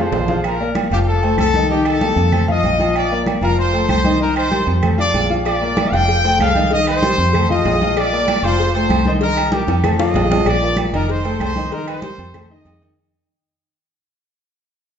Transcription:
Already playing: F3 A4
0.00 F4 C5 F5
0.12 A#1, low bongo, low conga, low timbale
0.28 F3 F4 F5, low bongo, low conga, low timbale
0.44 A#4, high conga, low agogo, claves
0.60 A#3 A#4 D5, high conga
0.75 high conga, low agogo, claves
0.91 F1 F3 F4 G4 F5, high conga, low agogo
1.07 A4, high conga
1.23 A3 A4 C5, high conga, low agogo
1.38 C2 A4, high conga, low agogo, claves
1.54 D#3 D#4 D#5, high conga, low agogo
1.70 D#3 D#4 G4 D#5, high conga
1.85 A4, high conga, low agogo, claves
2.01 G3 A#3 G4, high conga, low agogo
2.16 F2, high conga, low agogo
2.32 A3 A4 C5, high conga, low conga, low agogo, claves
2.48 F3 F4 D#5 F5, high conga, low conga
2.63 A#1, high conga, low agogo
2.80 F3 F4 F5, high conga, low agogo
2.95 D5, high conga, low agogo, claves
3.11 A#3 A#4 D5, high conga
3.26 high conga, low agogo, claves
3.41 F1 F3 F4 A#4 F5, high conga, low agogo
3.58 C5, high conga
3.73 A3 A4 C5, high conga, low agogo
3.89 C2 C5, high conga, low agogo, claves
4.04 D#3 D#4 D#5, high conga, low agogo
4.19 D#3 D#4 A#4 D#5, high conga
4.36 C5, high conga, low agogo, claves
4.51 G3 G4 A#4, high conga, low agogo
4.67 F2, high conga, low agogo
4.82 A3 A4 C5, high conga, low conga, low agogo, claves
4.98 F3 F4 D5 F5, high conga
5.14 A#1, high conga, low timbale, low agogo
5.30 F3 F4 F5, low agogo
5.45 D5, cowbell, high conga, low agogo, claves
5.61 A#3 A#4 D5, high conga
5.77 cowbell, high conga, low agogo, claves
5.92 F1 F3 F4 F5 G5, cowbell, high conga, low agogo
6.08 cowbell, high conga
6.24 A3 A4 C5, cowbell, high conga, low agogo
6.39 C2 F5, cowbell, high conga, low timbale, low agogo, claves
6.55 D#3 D#4 D#5, high conga, low agogo
6.71 D#3 D#4 D#5, cowbell, high conga
6.86 C5, cowbell, low agogo, claves
7.02 G3 G4 A#4, cowbell, high conga, low agogo
7.18 F2, high conga, low agogo
7.33 A3 A4 C5, cowbell, high conga, low conga, low agogo, claves
7.49 F3 F4 D#5 F5, high conga, low conga
7.65 A#1, cowbell, high conga, low timbale, low agogo
7.81 F3 F4 F5, high conga, low agogo
7.97 D5, cowbell, high conga, low agogo, claves
8.12 A#3 A#4 D5, high conga
8.28 cowbell, high conga, low agogo, claves
8.43 F1 F3 F4 C5 F5, cowbell, low agogo
8.60 cowbell
8.74 A3 A4 C5, cowbell, high conga, low agogo
8.89 C2, cowbell, high conga, low agogo, claves
9.06 D#3 D#4 C5 D#5, high conga, low agogo
9.21 D#3 D#4 A#4 D#5, cowbell, high conga
9.37 cowbell, high conga, low agogo, claves
9.52 G3 G4 A#4, cowbell, high conga, low agogo
9.67 F2, high bongo, high conga, low agogo
9.84 A3 A4 C5, cowbell, high bongo, high conga, low conga, low agogo, claves
9.99 F3 F4 D#5 F5, high bongo, high conga, high timbale
10.14 A#1, cowbell, low bongo, high conga, low timbale, low agogo
10.30 F3 F4 F5, low bongo, high conga, low timbale, low agogo
10.46 A#1 D5, cowbell, high conga, low agogo, claves
10.61 F3 F4 A#4, high conga
10.77 cowbell, high conga, low agogo, claves
10.92 F1 D#3 D#4 A#4 D#5, cowbell, high conga, low agogo
11.09 C5, cowbell, high conga
11.24 A3 A4 C5, cowbell, high conga, low agogo
11.40 C2 C5, cowbell, high conga, low timbale, low agogo, claves
11.56 D#3 D#4 D#5, high conga, low agogo
11.71 D#3 D#4 A#4 D#5, cowbell, high conga
11.87 C5, cowbell, high conga, low agogo, claves
12.02 G3 G4 A#4, cowbell, high conga, low agogo
12.18 F2, high conga, low agogo
12.34 A3 A4 C5, cowbell, high conga, low conga, low agogo, claves
12.49 D#3 D#4 D#5, high conga
12.65 F2, cowbell, high conga, low timbale, low agogo
12.82 D#3 D#4 D#5, low agogo

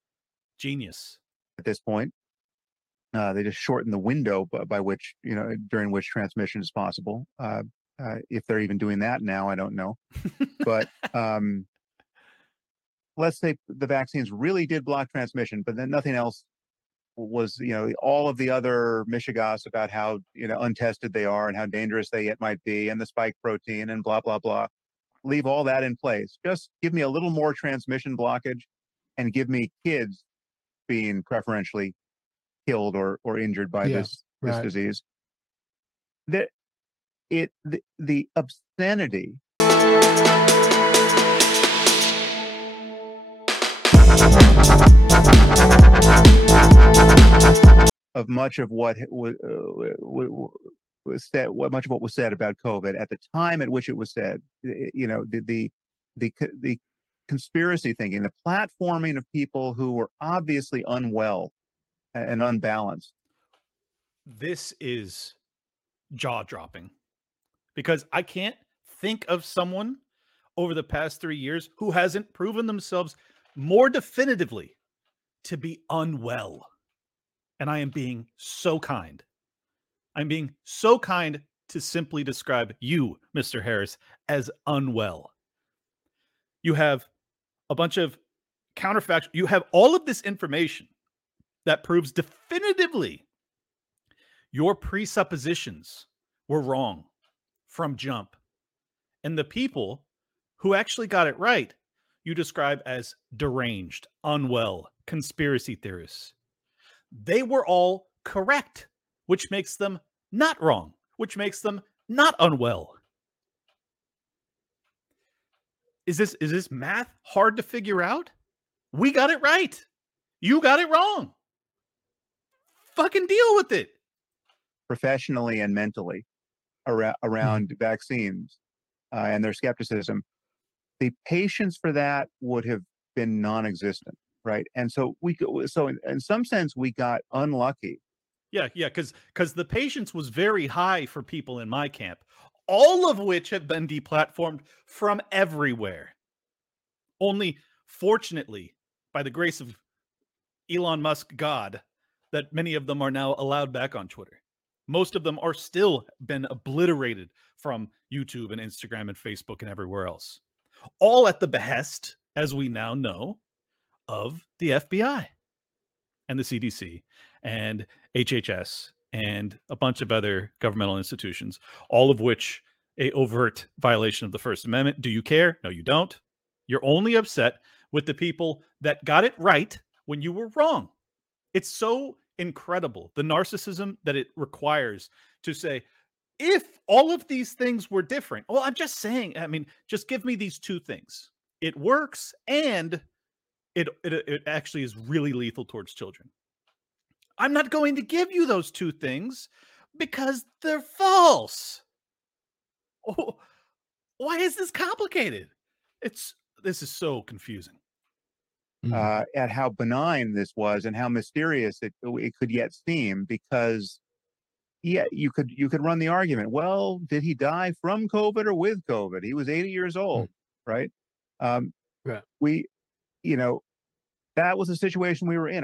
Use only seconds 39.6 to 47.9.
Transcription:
Already playing: E3 A3 E4 A4 E5 A5, riser
39.70 snare, cabasa
39.80 cabasa
40.02 snare, open hi-hat, cabasa
40.17 cabasa
40.25 E3 A3 E4 A4 B4, snare, cabasa
40.48 snare, open hi-hat, cabasa
40.63 cabasa
40.71 snare, cabasa
40.94 snare, open hi-hat, cabasa
41.09 cabasa
41.17 snare, cabasa
41.40 snare, open hi-hat, cabasa
41.54 open hi-hat, cabasa
41.63 snare, cabasa
41.87 snare, open hi-hat, cabasa
42.01 cabasa
43.48 snare
43.62 snare
43.85 snare
43.94 A1 E3 A3 A4, kick, crash, impact, cabasa
44.17 open hi-hat, cabasa
44.31 C2, cabasa
44.40 kick, snare, cabasa
44.54 G1
44.63 open hi-hat, cabasa
44.78 cabasa
44.87 kick, cabasa
45.10 A1, open hi-hat, cabasa
45.24 G1, cabasa
45.33 kick, snare, cabasa
45.56 B1, open hi-hat, cabasa
45.71 cabasa
45.79 kick, cabasa
46.02 A1, open hi-hat, cabasa
46.17 cabasa
46.25 kick, snare, cabasa
46.48 A1, open hi-hat, cabasa
46.63 cabasa
46.71 A1, kick, cabasa
46.94 A1, open hi-hat, cabasa
47.09 cabasa
47.17 A1, kick, snare, cabasa
47.40 open hi-hat, cabasa
47.55 cabasa
47.63 A1, kick, cabasa
47.87 open hi-hat

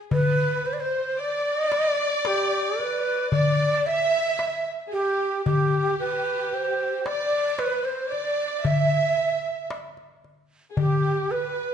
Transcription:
0.11 B4, darbuka dum
0.66 C5
0.73 D5
0.80 C5
1.19 D5
1.72 darbuka tek
2.25 G4, darbuka tek
2.80 B4, darbuka ka
3.32 D5, darbuka dum
3.86 E5
4.39 darbuka tek
4.87 G#4
4.92 G4, darbuka ka
5.46 G4, darbuka dum
5.73 darbuka ka
6.00 B4, darbuka ka
6.53 C5, darbuka ka
7.06 D5, darbuka tek
7.32 darbuka ka
7.58 B4, darbuka tek
7.85 C5
8.10 D5, darbuka ka
8.63 E5, darbuka dum
9.18 darbuka ka
9.70 darbuka tek
9.97 darbuka ka
10.24 darbuka ka
10.70 G#4
10.76 G4, darbuka dum
11.31 B4

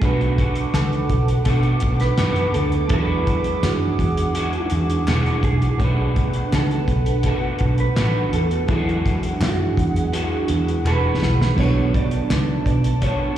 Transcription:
Already playing: G#4
0.00 B1 B2 A3 D4 F#4 B4 F#5, kick, closed hi-hat
0.04 F#4 B4 D6
0.21 closed hi-hat
0.38 A3 D4 F#4, kick, closed hi-hat
0.55 closed hi-hat
0.74 C#2 A4, snare, clap, closed hi-hat
0.93 closed hi-hat
1.10 B1, kick, closed hi-hat
1.28 closed hi-hat
1.45 B2 A3 D4 F#4 A4, kick, closed hi-hat
1.63 closed hi-hat
1.80 B1, kick, closed hi-hat
2.00 B4, snare, closed hi-hat
2.18 F#2 B2 A3 D4 F#4, snare, clap, closed hi-hat
2.36 closed hi-hat
2.54 D2 A4, closed hi-hat
2.72 closed hi-hat
2.88 E2 E3 F#3 G#3 D4 E4 G#4 B4 F#5, kick, closed hi-hat
2.92 F#4 G#4
3.27 kick, closed hi-hat
3.44 closed hi-hat
3.63 F#2 F#4, snare, clap, closed hi-hat
3.99 E2, kick, closed hi-hat
4.17 closed hi-hat
4.35 E3 G#3 D4 F#4, closed hi-hat
4.53 closed hi-hat
4.70 E2, closed hi-hat
4.90 closed hi-hat
5.07 E1 E3 G#3 D4 F#4, snare, clap, closed hi-hat
5.26 closed hi-hat
5.43 B1 G#4, kick, closed hi-hat
5.62 closed hi-hat
5.78 B1 B2 A3 C#4 D4 F#4 B4 F#5, kick, closed hi-hat
5.84 D4 B4
6.16 kick, closed hi-hat
6.33 closed hi-hat
6.53 C#2 A4, snare, clap, closed hi-hat
6.71 closed hi-hat
6.88 B1, kick, closed hi-hat
7.06 closed hi-hat
7.23 B2 A3 D4 F#4 A4, kick, closed hi-hat
7.59 B1, kick, closed hi-hat
7.78 B4, closed hi-hat
7.96 A1 B2 A3 D4 F#4, snare, clap, closed hi-hat
8.33 E2 A4, closed hi-hat
8.51 closed hi-hat
8.67 E2 E3 F#3 G#3 D4 E4 G#4 F#5, kick, closed hi-hat
8.72 F#4 G#4
8.89 closed hi-hat
9.06 kick, closed hi-hat
9.23 closed hi-hat
9.40 F#2 F#4, snare, clap, closed hi-hat
9.77 E2, kick, closed hi-hat
9.96 closed hi-hat
10.12 E3 G#3 D4 F#4, closed hi-hat
10.48 E2, closed hi-hat
10.68 closed hi-hat
10.85 E1 E3 G#3 D4 F#4 B4, clap
11.22 B1, snare
11.42 snare
11.56 B1 B2 F#3 A3 B3 D4 F#4 B4 C#5 A5, kick, splash
11.61 A4
11.94 D5, kick, closed hi-hat
12.11 closed hi-hat
12.30 C#2, snare, clap, closed hi-hat
12.66 B1 D5, kick, closed hi-hat
12.84 closed hi-hat
13.01 B2 A3 D4 F#4 C#5, kick, closed hi-hat

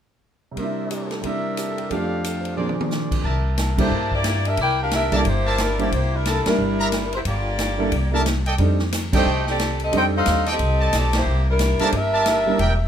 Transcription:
0.51 C3 G3
0.57 A#3 D4 A#4 C5 D5 E5, kick, ride
0.63 E4
0.90 G4 A#5, hi-hat pedal, ride
1.02 A5
1.07 A4, snare, ride
1.13 G5
1.21 C3 G3 A#3 D4 A#4 C5 D5 E5, kick, ride
1.26 E4
1.57 G4 A5, cross-stick, hi-hat pedal, ride
1.68 A4
1.74 G5
1.78 A#4, ride
1.90 F2 F3 A3 D4 G4 A4 D5 F5, kick, ride
2.24 A4, hi-hat pedal, ride
2.41 C5
2.45 ride
2.57 A#2 F3 C4 D4 G#4 A#4 C5 D5, high tom
2.69 high tom
2.81 high tom
2.91 snare, hi-hat pedal
3.12 kick, crash
3.23 C2 A#4 D5 E5 A5, kick
3.58 snare, hi-hat pedal, ride
3.77 G3 A#3 D4 E4 G4 A4 C5, kick, crash
3.91 G2
4.12 A#3 E4 G4 D5, kick
4.24 snare, hi-hat pedal, ride
4.45 D4 G4 A#4 E5, ride
4.57 C2, kick, ride
4.62 E4 A#4 D5 G5
4.83 D4 G4 A#4 F5
4.91 D4 G4 A#4 E5, snare, hi-hat pedal, ride
5.11 G3 A#3 D4 E4 A4 A#4 D5 E5 A5, kick, ride
5.15 A#3 E4 G4 D5
5.25 G1 A#3 E4 G4 C5, kick, ride
5.46 A#4 D5 E5 A5
5.58 G3 D4 E4 A#4, snare, hi-hat pedal, ride
5.78 G3 A#3 D4 E4 G4 C5 D5, ride
5.92 C2 A#3 E4 G4 C5, kick, ride
6.16 G3 D4 E4 A#4
6.26 G3 D4 E4 A4 A#4 D5 E5 A5, snare, hi-hat pedal, ride
6.46 G3 A#3 D4 E4 A#4, muted upright bass stroke, snare, ride
6.58 G1
6.79 A#4 D5 E5 A#5
6.92 snare, hi-hat pedal, ride
7.13 A#3 E4 G4 C5, ride
7.25 G1 A#3 F4 G4 D5, kick, ride
7.59 snare, hi-hat pedal, ride
7.78 G3 A#3 D4 E4 A4
7.92 C2, kick, ride
8.11 G3 A#3 D4 E4 A4 A#4 D5 E5 A5
8.26 snare, hi-hat pedal, ride
8.46 A4 D5 D#5 G5, ride
8.58 F2 G3 C4 D4 D#4 A4, kick, ride
8.79 snare
8.93 snare, hi-hat pedal, ride
9.12 G3 A3 C4 D4 D#4 A4 C5 D5 D#5 G5, kick, crash
9.16 G4
9.25 C2
9.47 C4 G4 A4 D5, snare
9.59 snare, hi-hat pedal, ride
9.80 ride
9.84 C4 G4 A4 D#5
9.91 F2 G3 C4 D4 D#4 A4, kick, ride
9.97 D#4 A4 C5 G5
10.18 D#4 A4 C5 F5
10.26 D#2, snare, hi-hat pedal, ride
10.46 A4 D5 D#5 G5, snare, ride
10.52 C4 G4 A4 D#5
10.59 C2, kick, ride
10.80 A4 D5 D#5 A5
10.93 B1, snare, hi-hat pedal, ride
10.97 C4 G4 A4 D5
11.13 A#3 C5, snare, ride
11.17 E4 G4
11.26 C2
11.50 G3 D4 E4 A#4
11.59 snare, hi-hat pedal, ride
11.79 G3 A#3 D4 E4 G4 A4 A#4 D5 E5 A5, muted upright bass stroke, ride
11.83 A#3 E4 C5
11.92 G1, kick, ride
11.97 D4 G4 A#4 E5
12.13 A#4 D5 E5 A5
12.26 snare, hi-hat pedal, ride
12.46 G3 A#3 D4 E4 A#4
12.59 E1 A#4 D5 E5 G5, kick, ride

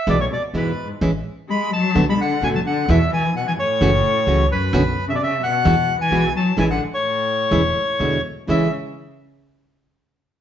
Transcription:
0.07 B1 B2 E3 G#3 B3 E4 D5
0.19 A2 C#5
0.31 B2 D5
0.54 E2 G#2 B2 E3 G#3 B3 E4 B4
1.01 A1 E3 G#3 C#4 E4
1.48 G#3 B5
1.73 F#3 A5
1.94 B1 B2 D3 A3 B3 F#4
2.08 G#3 B5
2.19 D3 F#5
2.42 F#1 B2 D3 A3 B3 F#4 G#5
2.53 F#3 A5
2.65 D3 F#5
2.89 E2 B2 E3 G#3 B3 E4 E5
3.11 E3 G#5
3.35 B2 F#5
3.47 E3 G#5
3.58 A2 C#5
3.81 F#1 C#3 E3 A3 C#4 F#4
4.27 C#2 C#3 E3 A3 C#4 F#4
4.50 F#2 B4
4.73 B1 B2 D3 B3 C#4 F#4
5.08 C#3 E5
5.14 B2 D5
5.21 C#3 E5
5.42 B2 F#5
5.65 E2 B2 E3 G#3 B3 F#4
6.00 E3 G#5
6.11 B1 B2 E3 G#3 B3 F#4
6.35 F#3 A5
6.57 A1 E3 G#3 C#4 E4 G#5
6.70 D3 F#5
6.93 A2 C#5
7.51 E1 E3 G#3 C#4 E4
8.00 E2 B2 D3 G#3 B3 E4
8.48 A1 A2 C#3 E3 G#3 C#4 E4 E5

